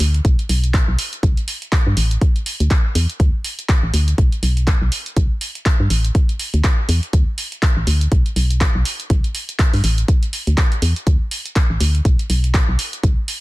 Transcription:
0.00 fm bass D2, open hi-hat
0.14 closed hi-hat
0.25 fm bass B1, kick, closed hi-hat
0.39 closed hi-hat
0.49 fm bass B1, open hi-hat
0.64 closed hi-hat
0.74 kick, clap, closed hi-hat
0.88 fm bass B1
0.99 open hi-hat
1.13 closed hi-hat
1.23 fm bass C2, kick, closed hi-hat
1.37 closed hi-hat
1.48 open hi-hat
1.62 closed hi-hat
1.72 kick, clap, closed hi-hat
1.87 fm bass G2
1.97 fm bass A1, open hi-hat
2.11 closed hi-hat
2.21 kick, closed hi-hat
2.36 closed hi-hat
2.46 open hi-hat
2.60 fm bass D2, closed hi-hat
2.71 kick, clap, closed hi-hat
2.95 fm bass E2, open hi-hat
3.10 closed hi-hat
3.20 fm bass D2, kick, closed hi-hat
3.44 open hi-hat
3.59 closed hi-hat
3.69 kick, clap, closed hi-hat
3.83 fm bass A1
3.94 fm bass D2, open hi-hat
4.08 closed hi-hat
4.18 fm bass B1, kick, closed hi-hat
4.32 closed hi-hat
4.43 fm bass B1, open hi-hat
4.57 closed hi-hat
4.67 kick, clap, closed hi-hat
4.82 fm bass B1
4.92 open hi-hat
5.06 closed hi-hat
5.17 fm bass C2, kick, closed hi-hat
5.41 open hi-hat
5.55 closed hi-hat
5.66 kick, clap, closed hi-hat
5.80 fm bass G2
5.90 fm bass A1, open hi-hat
6.05 closed hi-hat
6.15 kick, closed hi-hat
6.29 closed hi-hat
6.39 open hi-hat
6.54 fm bass D2, closed hi-hat
6.64 kick, clap, closed hi-hat
6.89 fm bass E2, open hi-hat
7.03 closed hi-hat
7.13 fm bass D2, kick, closed hi-hat
7.38 open hi-hat
7.52 closed hi-hat
7.62 kick, clap, closed hi-hat
7.77 fm bass A1
7.87 fm bass D2, open hi-hat
8.01 closed hi-hat
8.12 fm bass B1, kick, closed hi-hat
8.26 closed hi-hat
8.36 fm bass B1, open hi-hat
8.50 closed hi-hat
8.61 kick, clap, closed hi-hat
8.75 fm bass B1
8.85 open hi-hat
9.00 closed hi-hat
9.10 fm bass C2, kick, closed hi-hat
9.24 closed hi-hat
9.35 open hi-hat
9.49 closed hi-hat
9.59 kick, clap, closed hi-hat
9.73 fm bass G2, open hi-hat
9.84 fm bass A1, open hi-hat
9.98 closed hi-hat
10.08 kick, closed hi-hat
10.23 closed hi-hat
10.33 open hi-hat
10.47 fm bass D2, closed hi-hat
10.58 kick, clap, closed hi-hat
10.72 closed hi-hat
10.82 fm bass E2, open hi-hat
10.96 closed hi-hat
11.07 fm bass D2, kick, closed hi-hat
11.31 open hi-hat
11.46 closed hi-hat
11.56 kick, clap, closed hi-hat
11.70 fm bass A1
11.80 fm bass D2, open hi-hat
11.95 closed hi-hat
12.05 fm bass B1, kick, closed hi-hat
12.19 closed hi-hat
12.30 fm bass B1, open hi-hat
12.44 closed hi-hat
12.54 kick, clap, closed hi-hat
12.69 fm bass B1
12.79 open hi-hat
12.93 closed hi-hat
13.03 fm bass C2, kick, closed hi-hat
13.28 open hi-hat

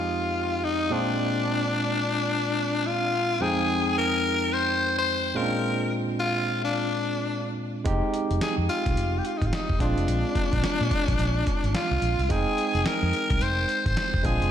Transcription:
Already playing: tine electric piano F2 G#3 C4 D#4 G4, tenor saxophone F4
0.65 tenor saxophone D#4
0.90 tine electric piano A#2 G#3 C4 D4 F4, tenor saxophone D4
2.87 tenor saxophone F4
3.40 tine electric piano F2 G#3 C4 D#4 G5, tenor saxophone G#4
3.98 tenor saxophone A#4
4.53 tenor saxophone C5
4.99 tenor saxophone C5
5.34 tine electric piano A#2 G#3 C4 C#4 F4, tenor saxophone A#4
5.43 tine electric piano D4
6.20 tenor saxophone F4
6.65 tenor saxophone D4
7.84 fingered electric bass F1, tine electric piano G#3 C4 D#4 G4, kick, closed hi-hat
8.14 closed hi-hat
8.31 fingered electric bass F1, closed hi-hat
8.41 tenor saxophone G#4, muted fingered electric bass stroke, snare, closed hi-hat
8.58 fingered electric bass F2
8.69 tenor saxophone F4, closed hi-hat
8.86 fingered electric bass C2, kick, closed hi-hat
8.97 fingered electric bass F1, closed hi-hat
9.18 tenor saxophone G4
9.25 tenor saxophone F4, closed hi-hat
9.38 fingered electric bass G#1, tenor saxophone D#4, kick
9.42 closed hi-hat
9.46 tenor saxophone F4
9.53 tenor saxophone D#4, snare, closed hi-hat
9.70 fingered electric bass F1, kick
9.79 fingered electric bass A#1, tine electric piano G#3 C4 D4 F4, tenor saxophone D4, kick, closed hi-hat
9.98 fingered electric bass F1, closed hi-hat
10.08 fingered electric bass A#1, closed hi-hat
10.35 kick, closed hi-hat
10.53 fingered electric bass A#1, kick, closed hi-hat
10.64 snare, closed hi-hat
10.81 fingered electric bass A#2
10.91 kick, closed hi-hat
11.08 fingered electric bass A#1, kick, closed hi-hat
11.19 fingered electric bass A#1, closed hi-hat
11.47 kick, closed hi-hat
11.64 fingered electric bass G#1, closed hi-hat
11.75 tenor saxophone F4, snare, closed hi-hat
11.91 fingered electric bass C2
12.02 fingered electric bass A#1, closed hi-hat
12.19 fingered electric bass C2, closed hi-hat
12.29 fingered electric bass F1, tine electric piano G#3 C4 D#4 G5, tenor saxophone G#4, kick, closed hi-hat
12.58 closed hi-hat
12.74 fingered electric bass F1, closed hi-hat
12.85 tenor saxophone A#4, muted fingered electric bass stroke, snare, closed hi-hat
13.03 fingered electric bass F2
13.13 closed hi-hat
13.30 fingered electric bass C2, kick, closed hi-hat
13.41 fingered electric bass F1, tenor saxophone C5, closed hi-hat
13.69 closed hi-hat
13.86 fingered electric bass G#1, tenor saxophone C5, kick, closed hi-hat
13.97 snare, closed hi-hat
14.14 fingered electric bass F1, kick
14.23 fingered electric bass A#1, tine electric piano G#3 C4 D4 F4, tenor saxophone G#4, kick, closed hi-hat
14.41 fingered electric bass F1, closed hi-hat

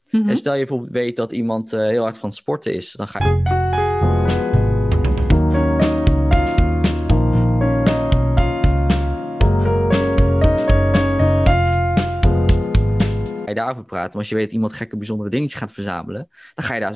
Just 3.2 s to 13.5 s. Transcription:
3.21 picked electric bass F1, grand piano G#5
3.25 grand piano G#4
3.46 grand piano F#5
3.51 grand piano F#4
3.73 grand piano G#5
3.78 grand piano G#4
4.01 picked electric bass F1, grand piano F3 G#3 B3
4.25 grand piano B3 B4, snare
4.53 picked electric bass G#1, high tom
4.92 mid tom
5.05 floor tom
5.18 floor tom
5.30 picked electric bass D#2, grand piano D#3 F#3 A#3, kick
5.54 grand piano C#4 C#5
5.80 grand piano D#4 D#5, snare
6.07 picked electric bass C#2, kick
6.31 grand piano F4 F5, kick
6.46 snare
6.58 picked electric bass D#2, kick
6.84 snare
7.09 picked electric bass A#1, grand piano D#3 F3 A#3, kick
7.34 picked electric bass A#1
7.61 grand piano C#4 C#5
7.86 grand piano D#4 D#5, snare
8.12 picked electric bass B1, kick
8.37 grand piano F4 F5, kick
8.64 picked electric bass C#2, kick
8.90 snare
9.40 picked electric bass F#1, grand piano F#3 G#3 A#3, kick
9.65 grand piano A#3 A#4
9.90 grand piano C#4 C#5, snare
10.18 picked electric bass F1, kick
10.41 grand piano D#4 D#5, kick
10.57 snare
10.68 picked electric bass F#1, grand piano C#4 C#5, kick
10.94 grand piano C#4 C#5, snare
11.19 picked electric bass F#1, grand piano D#4 D#5
11.46 picked electric bass F1, grand piano F4 F5, kick, closed hi-hat
11.72 closed hi-hat
11.97 snare, closed hi-hat
12.23 picked electric bass F1, grand piano F3 G#3 B3, kick, closed hi-hat
12.49 kick, closed hi-hat
12.75 picked electric bass G#1, kick, closed hi-hat
13.00 snare, closed hi-hat
13.26 closed hi-hat

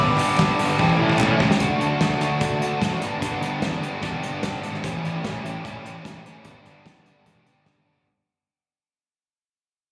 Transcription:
Already playing: overdriven electric guitar G2 D3 G3 B3 D4, glockenspiel D6
0.00 picked electric bass G1, overdriven electric guitar G2 D3 G3 B3 D4 G4, glockenspiel B5
0.17 picked electric bass G1, overdriven electric guitar G2 D3 G3 B3 D4 G4, clap, open hi-hat
0.37 picked electric bass G1, overdriven electric guitar G2 D3 G3 B3 D4 G4, kick, snare, clap
0.41 overdriven electric guitar G2 D3 G3 B3 D4
0.58 picked electric bass G1, overdriven electric guitar G2 D3 G3 B3 D4 G4, open hi-hat
0.62 overdriven electric guitar G3 B3
0.78 picked electric bass A1, overdriven electric guitar A2 E3 G3 C#4 E4 G4, glockenspiel A5, kick
0.89 kick
0.99 picked electric bass A2, overdriven electric guitar A2 E3 G3 C#4 E4 G4
1.10 kick
1.19 picked electric bass A2, overdriven electric guitar A2 E3 G3 C#4 E4 G4, kick, clap
1.40 picked electric bass C#2, overdriven electric guitar A2 E3 G3 C#4 E4 G4, kick
1.51 snare
1.60 picked electric bass D2, overdriven electric guitar D3 F#3 A3 D4 F#4, kick, closed hi-hat
1.80 picked electric bass D2, overdriven electric guitar D3 F#3 A3 D4 F#4, closed hi-hat
2.00 picked electric bass D2, overdriven electric guitar D3 F#3 A3 D4 F#4, kick, snare, closed hi-hat
2.19 picked electric bass D2, overdriven electric guitar D3 F#3 A3 D4 F#4, closed hi-hat
2.40 picked electric bass D2, overdriven electric guitar D3 F#3 A3 D4 F#4, kick, closed hi-hat
2.59 picked electric bass D2, overdriven electric guitar D3 F#3 A3 D4 F#4, closed hi-hat
2.80 picked electric bass A1, overdriven electric guitar D3 F#3 A3 D4 F#4, kick, snare, closed hi-hat
3.00 picked electric bass G1, overdriven electric guitar G2 D3 G3 B3 D4 G4, closed hi-hat
3.20 overdriven electric guitar G2 D3 G3 B3 D4 G4, picked electric bass G2, kick, closed hi-hat
3.39 picked electric bass G1, overdriven electric guitar G2 D3 G3 B3 D4 G4, closed hi-hat
3.60 picked electric bass E2, overdriven electric guitar G2 D3 G3 B3 D4 G4, kick, snare, closed hi-hat
3.79 picked electric bass G1, overdriven electric guitar G2 D3 G3 B3 D4 G4, closed hi-hat
4.01 picked electric bass E1, overdriven electric guitar G2 D3 G3 B3 D4 G4, kick, closed hi-hat
4.20 picked electric bass G1, overdriven electric guitar G2 D3 G3 B3 D4 G4, closed hi-hat
4.43 picked electric bass G1, overdriven electric guitar G2 D3 G3 B3 D4 G4, kick, snare, closed hi-hat
4.62 picked electric bass G#1, overdriven electric guitar G2 D3 G3 B3 D4 G4, closed hi-hat
4.74 snare
4.84 picked electric bass A1, overdriven electric guitar A2 E3 G3 C#4 E4 G4, kick, closed hi-hat
5.02 picked electric bass A1, overdriven electric guitar A2 E3 G3 C#4 E4 G4, closed hi-hat
5.23 picked electric bass A1, overdriven electric guitar A2 E3 G3 C#4 E4 G4, kick, snare, closed hi-hat
5.43 picked electric bass A1, overdriven electric guitar A2 E3 G3 C#4 E4 G4, closed hi-hat
5.64 picked electric bass A1, overdriven electric guitar A2 E3 G3 C#4 E4 G4, kick, closed hi-hat
5.84 picked electric bass A1, overdriven electric guitar A2 E3 G3 C#4 E4 G4, closed hi-hat
6.05 picked electric bass A1, overdriven electric guitar A2 E3 G3 C#4 E4 G4, kick, snare, closed hi-hat
6.25 overdriven electric guitar A2 E3 G3 C#4 E4 G4, closed hi-hat
6.44 picked electric bass G1, overdriven electric guitar G2 D3 G3 B3 D4 G4, kick, closed hi-hat
6.64 picked electric bass G1, overdriven electric guitar G2 D3 G3 B3 D4 G4, closed hi-hat
6.85 picked electric bass E2, overdriven electric guitar G2 D3 G3 B3 D4 G4, kick, snare, closed hi-hat
7.04 picked electric bass G1, overdriven electric guitar G2 D3 G3 B3 D4 G4, closed hi-hat
7.25 picked electric bass E1, overdriven electric guitar G2 D3 G3 B3 D4 G4, kick, closed hi-hat
7.45 picked electric bass G1, overdriven electric guitar G2 D3 G3 B3 D4 G4, closed hi-hat
7.65 picked electric bass G1, overdriven electric guitar G2 D3 G3 B3 D4 G4, kick, snare
7.76 high tom
7.86 picked electric bass G1, overdriven electric guitar G2 D3 G3 B3 D4 G4, mid tom
7.97 floor tom

